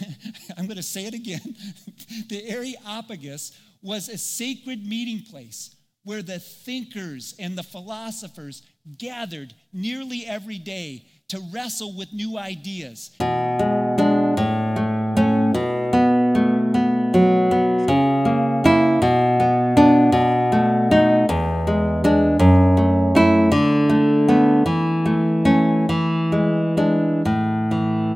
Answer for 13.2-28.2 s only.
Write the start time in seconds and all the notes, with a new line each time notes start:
13.20 B2
13.59 G#3
13.98 G#3 D4
14.37 A2
14.76 A3
15.17 A3 C#4
15.54 B2
15.93 B3
16.35 A3
16.74 B3
17.14 F#3
17.51 B3
17.88 C#3
18.25 A#3
18.64 A#3 E4
19.02 B2
19.40 B3
19.77 B3 D4
20.12 B2
20.52 A3
20.91 A3 D#4
21.29 E2
21.67 G#3
22.04 G#3 D4
22.39 F#2
22.77 A3
23.15 A3 E4
23.52 D3
23.89 A3
24.28 A3 B3
24.66 E3
25.06 A3
25.45 A3 C#4
25.89 E3
26.32 G#3
26.77 G#3 D4
27.25 A2
27.71 E3